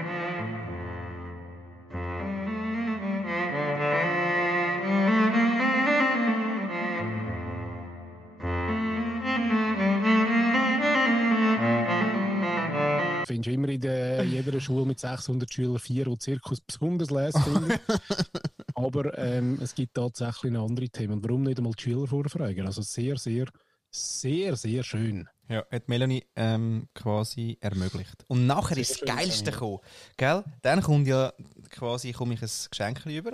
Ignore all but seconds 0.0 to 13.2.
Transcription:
\new Staff \with { instrumentName = "Cello" } { \clef bass \time 3/4 \key f \major \tempo 4 = 111 f8 a,8 f,4 r4 | f,8 g8 a8 bes16 a16 g8 f8 | d8 d16 e16 f4. g8 | a8 bes8 c'8 d'16 c'16 bes16 a8 g16 |
f8 a,8 f,4 r4 | f,8 a8 bes8 c'16 bes16 a8 g8 | a8 bes8 c'8 d'16 c'16 bes8 a8 | bes,8 f16 a16 g8 f16 e16 d8 f8 | }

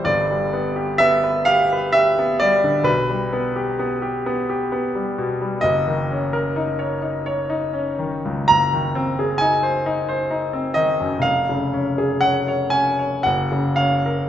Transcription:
\new Staff \with { instrumentName = "Grand piano" } { \time 3/4 \key g \mixolydian \tempo 4 = 64 << { d''4 e''8 f''8 e''8 d''8 | b'2 r4 | \key des \major ees''2. | bes''4 aes''4. ees''8 |
f''4 ges''8 aes''8 ges''8 f''8 | } \\ { <g,, g,>16 g16 b16 g'16 b16 b'16 g'16 b'16 g'16 b16 g16 d16 | b,,16 g16 b16 g'16 b16 g'16 b16 g'16 b16 g16 b,16 g16 | ges,,16 ees16 des'16 bes'16 ees'16 des''16 ees'16 des''16 ees'16 des'16 ees16 des,16 | ges,,16 ees16 c'16 aes'16 ees'16 c''16 ees'16 c''16 ees'16 c'16 ees16 ges,16 |
f,,16 des16 des'16 aes'16 des'16 des''16 des'16 des''16 ges,,16 des16 des'16 bes'16 | } >> }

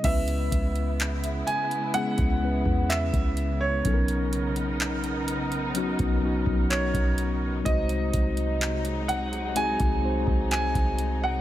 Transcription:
<<
  \new Staff \with { instrumentName = "Grand piano" } { \time 4/4 \key cis \dorian \tempo 4 = 63 e''4. gis''8 fis''4 e''8. cis''16~ | cis''8. r2 r16 cis''4 | dis''4. fis''8 gis''4 gis''8. fis''16 | }
  \new Staff \with { instrumentName = "Tine electric piano" } { \time 4/4 \key cis \dorian <gis b cis' e' b'>4. r8 <gis b cis' e' gis'>8 <gis b cis' e' b'>4 r8 | <fis b cis' dis' a' ais'>4. r8 <fis b cis' dis' fis'>8 <fis b cis' dis' fis'>4 r8 | <gis bis dis' fis' bis'>4. r8 <gis bis dis' fis' gis'>8 <gis bis dis' fis' bis'>4 r8 | }
  \new Staff \with { instrumentName = "String section" } { \time 4/4 \key cis \dorian << { <gis b e'>1 | <b dis' ais'>1 | <fis gis dis'>1 | } \\ { cis1~ | cis1 | bis,1 | } >> }
  \new Staff \with { instrumentName = "808-style bass" } { \clef bass \time 4/4 \key cis \dorian cis,8 cis,4 r8. cis,8 e,8 cis,8. | b,,2~ b,,16 b,,8 b,,8 b,,8. | bis,,8 bis,,4.~ bis,,16 bis,,8 bis,,8 bis,,8. | }
  \new DrumStaff \with { instrumentName = "Drums" } \drummode { \time 4/4 <cymc hh bd>16 hh16 <hh bd>16 hh16 <hc hh>16 hh16 hh16 hh16 hh16 <hh bd>8 bd16 <hc hh>16 <hh bd>16 hh8 | <hh bd>16 hh16 hh16 hh16 <hc hh>16 hh16 hh16 hh16 hh16 <hh bd>8 bd16 <hc hh>16 <hh bd>16 hh8 | <hh bd>16 hh16 <hh bd>16 hh16 <hc hh>16 hh16 hh16 hh16 hh16 <hh bd>8 bd16 <hc hh>16 <hh bd>16 hh8 | }
>>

